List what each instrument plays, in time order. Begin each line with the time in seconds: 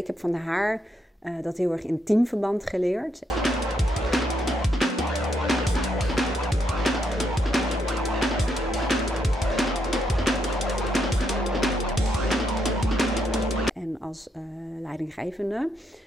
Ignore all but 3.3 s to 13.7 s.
Already playing: synth drone A3 E4 C5
3.30 wobble bass A1
3.37 snare
3.45 snare, closed hi-hat, ride
3.54 snare, closed hi-hat
3.62 closed hi-hat, ride
3.71 closed hi-hat, ride
3.79 wobble bass B1, synth drone F#3 D4 B4, kick, closed hi-hat, ride
3.88 snare, closed hi-hat
3.96 kick, closed hi-hat, ride
4.05 snare
4.13 snare, closed hi-hat, ride
4.22 snare, ride
4.30 snare, closed hi-hat, ride
4.39 snare, closed hi-hat
4.47 snare, closed hi-hat, ride
4.64 kick, closed hi-hat, ride
4.73 snare
4.81 snare, closed hi-hat, ride
4.90 closed hi-hat
4.98 wobble bass D2, snare, closed hi-hat, ride
5.07 closed hi-hat
5.16 closed hi-hat, ride
5.24 closed hi-hat
5.33 closed hi-hat, ride
5.50 wobble bass B1, snare, closed hi-hat, ride
5.58 snare
5.67 kick, open hi-hat, ride
5.75 snare, closed hi-hat
5.84 closed hi-hat, ride
6.01 kick, closed hi-hat, open hi-hat
6.09 wobble bass A#1, snare
6.18 snare, closed hi-hat, ride
6.26 snare, closed hi-hat
6.35 wobble bass B1, closed hi-hat, ride
6.43 closed hi-hat, ride
6.52 wobble bass A1, synth drone A3 E4 C5, kick, closed hi-hat, ride
6.60 snare, closed hi-hat
6.69 kick, closed hi-hat, ride
6.77 snare
6.86 snare, closed hi-hat, ride
6.94 snare, ride
7.03 snare, closed hi-hat, ride
7.12 snare, closed hi-hat
7.20 snare, closed hi-hat, ride
7.37 wobble bass A1, kick, closed hi-hat, ride
7.46 snare
7.54 snare, closed hi-hat, ride
7.63 closed hi-hat
7.71 snare, closed hi-hat, ride
7.80 closed hi-hat
7.88 closed hi-hat, ride
7.97 closed hi-hat
8.05 closed hi-hat, ride
8.22 snare, closed hi-hat, ride
8.31 snare
8.39 kick, open hi-hat, ride
8.48 snare, closed hi-hat
8.56 wobble bass F1, closed hi-hat, ride
8.73 wobble bass A1, closed hi-hat, open hi-hat
8.82 snare
8.91 snare, closed hi-hat, ride
8.99 snare, closed hi-hat
9.08 closed hi-hat, ride
9.16 closed hi-hat, ride
9.25 wobble bass F1, synth drone G3 F4, kick, closed hi-hat, ride
9.33 snare, closed hi-hat
9.42 kick, closed hi-hat, ride
9.50 snare
9.59 snare, closed hi-hat, ride
9.67 snare, ride
9.76 closed hi-hat, ride
9.84 snare, closed hi-hat
9.93 snare, closed hi-hat, ride
10.01 ride
10.10 wobble bass F2, kick, closed hi-hat, ride
10.18 snare
10.27 wobble bass G1, snare, closed hi-hat, ride
10.36 closed hi-hat
10.44 snare, closed hi-hat, ride
10.53 snare, closed hi-hat
10.61 closed hi-hat, ride
10.70 closed hi-hat, ride
10.78 snare, closed hi-hat
10.87 ride
10.95 snare, closed hi-hat, ride
11.04 snare
11.12 wobble bass F1, kick, open hi-hat, ride
11.21 snare, closed hi-hat
11.29 wobble bass G1, snare, closed hi-hat, ride
11.46 closed hi-hat
11.55 snare
11.63 snare, closed hi-hat, ride
11.72 closed hi-hat, ride
11.80 closed hi-hat
11.89 closed hi-hat
11.97 wobble bass A1, felt piano A3, synth drone A3 E4, kick, closed hi-hat, ride, crash
12.06 snare, closed hi-hat
12.14 kick, closed hi-hat, ride
12.23 snare
12.31 felt piano A3, snare, closed hi-hat, ride
12.40 snare, ride
12.48 felt piano A3, snare, closed hi-hat, ride
12.57 snare, closed hi-hat
12.66 snare, closed hi-hat, ride
12.83 wobble bass A1, felt piano A3, kick, closed hi-hat, ride
12.91 snare
13.00 felt piano A3, snare, closed hi-hat, ride
13.08 closed hi-hat
13.17 snare, closed hi-hat, ride
13.25 closed hi-hat
13.34 felt piano A3, closed hi-hat, ride
13.42 closed hi-hat
13.51 felt piano A3, closed hi-hat, ride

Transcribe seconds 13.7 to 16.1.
En als uh, leidinggevende.